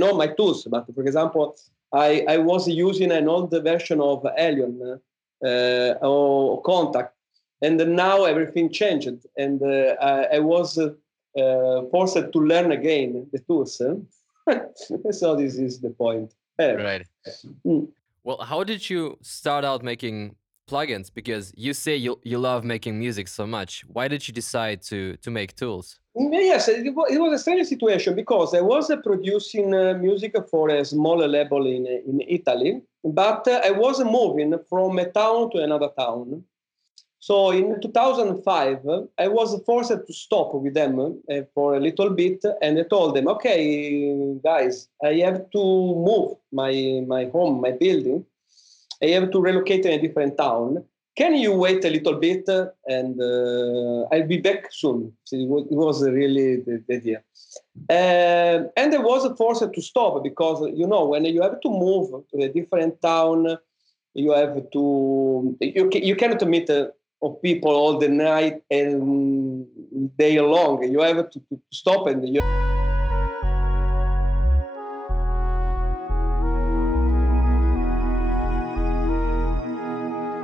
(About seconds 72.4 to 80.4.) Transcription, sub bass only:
72.43 73.06 F#1 medium
73.09 73.25 F#1 medium
73.42 74.44 F#1 medium
74.42 74.59 C#2 medium
75.09 75.73 E1 medium
75.76 75.92 E1 medium
76.09 76.91 E1 loud
76.94 77.73 B1 medium
77.76 78.40 E1 loud
78.43 78.59 E1 medium
78.76 79.58 E1 loud

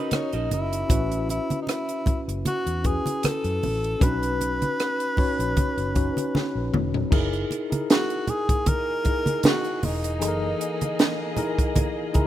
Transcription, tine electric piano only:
0.00 0.88 C#4 medium
0.00 0.92 D#4 medium
0.00 0.90 F#4 medium
0.00 0.92 A#4 medium
0.88 1.97 C#4 medium
0.88 1.97 E4 medium
0.88 1.97 F#4 medium
0.88 1.98 B4 medium
2.83 3.64 C#4 medium
2.83 3.64 E4 medium
2.83 3.65 F#4 medium
2.83 3.65 B4 medium
4.00 4.80 C#4 medium
4.00 4.08 D4 medium
4.00 4.81 F#4 medium
4.00 4.81 B4 loud
4.07 4.84 D#4 medium
5.17 5.72 C#4 medium
5.17 5.72 D#4 medium
5.17 5.72 F#4 medium
5.17 5.73 C#5 loud
5.94 6.75 C#4 medium
5.94 6.75 D#4 medium
5.94 6.75 F#4 medium
5.94 6.76 B4 medium
7.11 7.51 D#4 loud
7.11 7.52 E4 medium
7.11 7.52 G#4 medium
7.11 7.52 A#4 loud
7.70 8.62 D#4 medium
7.70 8.63 E4 medium
7.70 8.63 G#4 medium
7.70 8.63 A#4 medium
9.04 9.85 D#4 medium
9.04 9.85 E4 medium
9.04 9.85 G#4 medium
9.04 9.86 A#4 medium
10.19 11.01 E3 medium
10.19 11.00 D#4 medium
10.19 11.01 G#4 medium
10.19 10.29 A4 medium
10.28 11.05 A#4 loud
11.36 11.91 D#4 medium
11.36 11.91 E4 medium
11.36 11.92 G#4 medium
11.36 11.92 A#4 medium
12.13 12.27 D#4 medium
12.13 12.27 E4 medium
12.13 12.27 G#4 medium
12.13 12.27 A#4 medium
12.13 12.27 A#5 medium

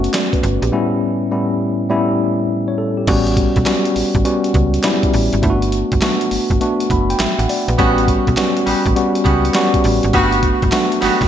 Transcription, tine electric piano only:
0.00 0.74 A3 medium
0.00 0.72 B3 medium
0.00 0.73 C#4 medium
0.00 0.75 F#4 medium
0.14 0.32 D5 medium
0.33 0.61 B4 medium
0.63 0.90 G4 medium
0.72 1.20 A2 medium
0.72 1.20 G3 medium
0.72 1.20 B3 medium
0.72 1.20 C#4 medium
0.72 1.20 E4 loud
1.31 1.79 A2 medium
1.31 1.79 G3 medium
1.31 1.79 B3 medium
1.31 1.79 C#4 medium
1.31 1.79 E4 medium
1.89 2.37 A2 medium
1.89 2.37 G3 medium
1.89 2.38 B3 medium
1.89 2.38 C#4 medium
1.89 2.38 E4 loud
2.68 2.78 C#5 medium
2.78 2.97 A4 medium
2.97 3.25 G4 medium
3.07 3.55 G3 medium
3.07 3.55 B3 medium
3.07 3.55 C#4 medium
3.07 3.55 F#4 loud
3.65 4.14 G3 medium
3.65 4.14 B3 medium
3.65 4.14 C#4 medium
3.65 4.14 F#4 medium
4.24 4.72 G3 medium
4.24 4.73 B3 medium
4.24 4.73 C#4 medium
4.24 4.73 F#4 medium
4.84 5.31 G3 medium
4.84 5.32 B3 medium
4.84 5.32 C#4 medium
4.84 5.32 E4 loud
5.42 5.90 A3 medium
5.42 5.90 B3 medium
5.42 5.90 D4 medium
5.42 5.52 E4 medium
5.50 5.94 F#4 loud
6.02 6.49 A3 medium
6.02 6.50 B3 medium
6.02 6.50 D4 medium
6.02 6.50 F#4 medium
6.61 7.08 A3 medium
6.61 7.08 B3 medium
6.61 7.09 D4 medium
6.61 7.09 F#4 medium
6.91 7.09 B5 medium
7.10 7.19 G5 medium
7.20 7.38 E5 medium
7.39 7.49 F#5 medium
7.49 7.68 D5 medium
7.69 7.96 B4 medium
7.78 8.26 G3 medium
7.78 8.26 B3 medium
7.78 8.26 C#4 medium
7.78 8.26 F#4 medium
8.37 8.85 G3 medium
8.37 8.85 B3 medium
8.37 8.85 C#4 medium
8.37 8.85 F#4 medium
8.96 9.43 G3 medium
8.96 9.44 B3 medium
8.96 9.44 C#4 medium
8.96 9.44 F#4 medium
9.55 10.02 G3 loud
9.55 10.03 B3 medium
9.55 10.03 C#4 medium
9.55 10.03 F#4 loud
10.13 10.61 A3 medium
10.13 10.61 B3 medium
10.13 10.61 D4 medium
10.13 10.62 F#4 medium
10.72 11.20 A3 medium
10.72 11.20 B3 medium
10.72 11.20 D4 medium
10.72 11.20 F#4 medium

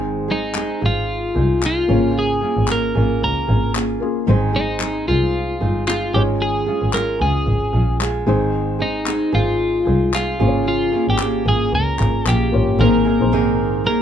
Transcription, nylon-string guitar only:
0.00 0.29 G#2 medium
0.00 0.29 D#3 medium
0.00 0.29 G#3 medium
0.00 0.29 C4 medium
0.00 0.28 D#4 medium
0.00 0.27 G#4 medium
0.28 0.53 G#3 soft
0.28 0.54 C4 soft
0.28 0.55 D#4 soft
0.28 0.55 G#4 medium
0.54 0.81 G#3 medium
0.54 0.82 C4 medium
0.54 0.81 D#4 medium
0.54 0.80 G#4 medium
0.81 1.36 G#3 soft
0.81 1.35 C4 soft
0.81 1.34 D#4 medium
0.81 1.33 G#4 soft
1.34 1.60 G#3 soft
1.34 1.62 C4 soft
1.34 1.62 D#4 soft
1.34 1.61 G#4 soft
1.62 1.88 G#3 soft
1.62 1.89 C4 medium
1.62 1.89 D#4 medium
1.62 1.87 G#4 medium
1.88 2.43 G#2 soft
1.88 2.43 C#3 medium
1.88 2.43 A#3 medium
1.88 2.42 C#4 medium
1.88 2.41 F4 medium
1.88 2.41 G#4 medium
2.41 2.66 A#3 soft
2.41 2.67 C#4 soft
2.41 2.69 F4 soft
2.41 2.68 G#4 soft
2.68 2.95 A#3 medium
2.68 2.95 C#4 medium
2.68 2.95 F4 medium
2.68 2.94 G#4 medium
2.95 3.49 A#3 soft
2.95 3.48 C#4 soft
2.95 3.47 F4 soft
2.95 3.47 G#4 medium
3.47 3.73 A#3 soft
3.47 3.74 C#4 soft
3.47 3.75 F4 soft
3.47 3.74 G#4 soft
3.74 4.27 A#3 soft
3.74 4.28 C#4 medium
3.74 4.28 F4 soft
3.74 4.28 G#4 medium
4.27 4.54 G#2 medium
4.27 4.54 D#3 medium
4.27 4.55 G#3 medium
4.27 4.54 C4 medium
4.27 4.53 D#4 loud
4.27 4.52 G#4 medium
4.53 4.79 G#3 soft
4.53 4.80 C4 soft
4.53 4.81 D#4 soft
4.53 4.81 G#4 medium
4.80 5.07 G#3 medium
4.80 5.08 C4 medium
4.80 5.08 D#4 medium
4.80 5.07 G#4 medium
5.08 5.63 G#3 soft
5.08 5.61 C4 soft
5.08 5.61 D#4 soft
5.08 5.60 G#4 soft
5.60 5.85 G#3 soft
5.60 5.87 C4 soft
5.60 5.88 D#4 soft
5.60 5.88 G#4 soft
5.87 6.14 G#3 soft
5.87 6.14 C4 medium
5.87 6.14 D#4 medium
5.87 6.12 G#4 medium
6.14 6.68 G#2 medium
6.14 6.71 D#3 medium
6.14 6.69 G#3 medium
6.14 6.67 C#4 medium
6.14 6.66 F4 medium
6.14 6.66 G#4 medium
6.66 6.92 G#3 soft
6.66 6.93 C#4 soft
6.66 6.94 F4 medium
6.66 6.94 G#4 soft
6.93 7.20 G#3 medium
6.93 7.21 C#4 medium
6.93 7.20 F4 medium
6.93 7.18 G#4 medium
7.19 7.75 G#3 soft
7.19 7.74 C#4 soft
7.19 7.73 F4 soft
7.19 7.73 G#4 soft
7.73 7.98 G#3 soft
7.73 8.00 C#4 soft
7.73 8.00 F4 soft
7.73 8.00 G#4 soft
8.00 8.26 G#3 medium
8.00 8.27 C#4 medium
8.00 8.27 F4 medium
8.00 8.25 G#4 medium
8.26 8.81 G#2 medium
8.26 8.81 D#3 medium
8.26 8.81 G#3 medium
8.26 8.80 C4 medium
8.26 8.79 D#4 medium
8.26 8.78 G#4 medium
8.79 9.04 G#3 soft
8.79 9.05 C4 soft
8.79 9.07 D#4 medium
8.79 9.06 G#4 soft
9.06 9.33 G#3 medium
9.06 9.33 C4 medium
9.06 9.32 D#4 medium
9.06 9.31 G#4 medium
9.32 9.87 G#3 soft
9.32 9.86 C4 soft
9.32 9.85 D#4 soft
9.32 9.84 G#4 medium
9.85 10.11 G#3 soft
9.85 10.12 C4 soft
9.85 10.13 D#4 soft
9.85 10.13 G#4 soft
10.12 10.39 G#3 medium
10.12 10.40 C4 medium
10.12 10.40 D#4 medium
10.12 10.39 G#4 medium
10.40 10.94 G#2 soft
10.40 10.94 C#3 medium
10.40 10.94 A#3 medium
10.40 10.93 C#4 medium
10.40 10.92 F4 medium
10.40 10.92 G#4 medium
10.92 11.18 A#3 soft
10.92 11.19 C#4 soft
10.92 11.20 F4 soft
10.92 11.19 G#4 soft
11.19 11.46 A#3 medium
11.19 11.46 C#4 medium
11.19 11.45 F4 medium
11.19 11.44 G#4 medium
11.45 12.02 A#3 soft
11.45 12.00 C#4 soft
11.45 11.99 F4 medium
11.45 11.99 G#4 medium
11.99 12.24 A#3 soft
11.99 12.26 C#4 soft
11.99 12.26 F4 soft
11.99 12.26 G#4 soft
12.26 12.79 A#3 medium
12.26 12.79 C#4 medium
12.26 12.80 F4 medium
12.79 13.05 G#2 medium
12.79 13.06 D#3 medium
12.79 13.06 A#3 medium
12.79 13.06 C4 medium
12.79 13.05 D#4 medium
12.79 13.04 G#4 medium
13.05 13.31 A#3 medium
13.05 13.32 C4 soft
13.05 13.32 D#4 medium
13.05 13.32 G#4 medium
13.32 13.85 G#2 medium
13.32 13.85 D#3 medium
13.32 13.83 A#3 medium
13.32 13.85 C4 medium
13.32 13.85 D#4 medium
13.32 13.87 G#4 medium
13.84 14.01 A#3 medium
13.84 14.01 C4 medium
13.84 14.01 D#4 medium
13.84 14.01 G#4 medium

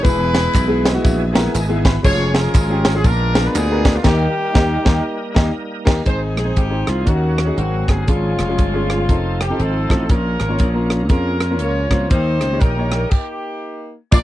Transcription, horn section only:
0.04 1.00 E4 medium
0.04 1.00 G#4 medium
0.04 1.04 B4 loud
2.04 2.35 F4 medium
2.04 2.95 G#4 medium
2.04 2.34 C#5 loud
2.36 3.01 C#4 medium
2.36 3.01 F4 medium
2.36 2.96 A#4 loud
2.96 3.05 G#4 loud
3.05 3.55 D4 medium
3.05 3.95 F4 medium
3.05 3.46 A#4 loud
3.47 3.56 B4 medium
3.56 4.02 B3 medium
3.56 4.02 D4 medium
3.56 3.96 G#4 loud
3.96 4.06 F4 medium
4.07 5.53 A#3 medium
4.07 5.53 D#4 medium
4.07 5.57 G4 loud
6.07 7.03 D#4 medium
6.07 6.37 G#4 medium
6.07 6.21 C5 medium
6.39 6.56 G#4 medium
6.58 6.88 G4 medium
6.88 7.06 F4 medium
7.07 7.54 A#3 medium
7.07 7.54 C#4 medium
7.07 7.58 F#4 medium
7.58 8.04 A#3 medium
7.58 8.04 C4 medium
7.58 7.87 F#4 medium
7.91 8.09 G#4 medium
8.09 9.36 G#3 medium
8.09 9.36 C#4 medium
8.09 9.41 F4 medium
9.42 9.60 G4 medium
9.60 10.06 C4 medium
9.60 10.06 D#4 medium
9.60 10.11 A4 medium
10.10 11.07 C#4 medium
10.10 11.07 F4 medium
10.10 10.86 A#4 medium
11.10 12.08 C#4 medium
11.10 11.60 F4 medium
11.10 11.57 A#4 medium
11.61 12.08 F4 medium
11.61 12.08 A#4 medium
11.61 12.08 C#5 medium
12.10 12.62 D#4 medium
12.10 12.61 G4 medium
12.10 12.61 C5 medium
12.60 13.11 D#4 medium
12.60 13.10 G4 medium
12.60 13.11 A#4 medium
13.11 13.95 A#3 medium
13.11 13.95 D#4 medium
13.11 13.92 G4 medium
14.12 14.23 F4 medium
14.12 14.23 A#4 medium
14.12 14.23 D5 loud

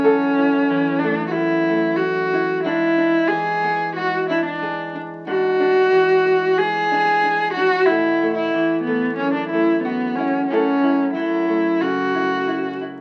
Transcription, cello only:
0.00 1.00 C#4 loud
0.99 1.26 D4 medium
1.27 1.97 E4 medium
1.27 1.33 F#4 medium
1.96 2.63 F#4 medium
2.64 3.29 E4 medium
3.27 3.95 G#4 loud
3.96 4.27 F#4 medium
4.29 4.44 E4 medium
4.46 4.91 D4 medium
5.28 6.60 F#4 loud
6.58 7.53 G#4 loud
7.54 7.87 F#4 loud
7.86 8.34 E4 medium
8.34 8.81 E4 medium
8.84 9.15 B3 medium
9.16 9.33 C#4 medium
9.34 9.49 D4 medium
9.50 9.81 E4 medium
9.83 10.17 B3 medium
10.15 10.47 C#4 medium
10.47 11.10 C#4 medium
11.14 11.82 E4 medium
11.80 12.79 F#4 medium

